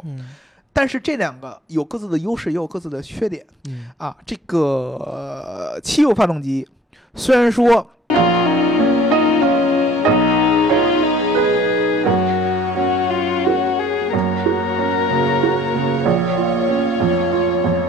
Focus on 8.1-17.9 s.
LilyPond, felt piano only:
\new Staff \with { instrumentName = "Felt piano" } { \time 3/4 \key fis \major \tempo 4 = 94 << { eis''4. dis''8 eis''8 r8 | dis''4 cis''4 b'4 | ais'2 r4 | r2. |
r2. | } \\ { ais,,4 ais4 <eis' cis''>4 | b,,4 dis'4 gis'4 | fis,4 cis'4 <fis' ais'>4 | fis,8 fis'8 cis'8 cis8 fis'8 cis8 |
ais,,8 eis'8 cis'8 eis,8 eis'8 eis,8 | } >> }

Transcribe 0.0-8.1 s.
嗯但是这两个有各自的优势，也有各自的缺点。嗯啊，这个、呃、汽油发动机虽然说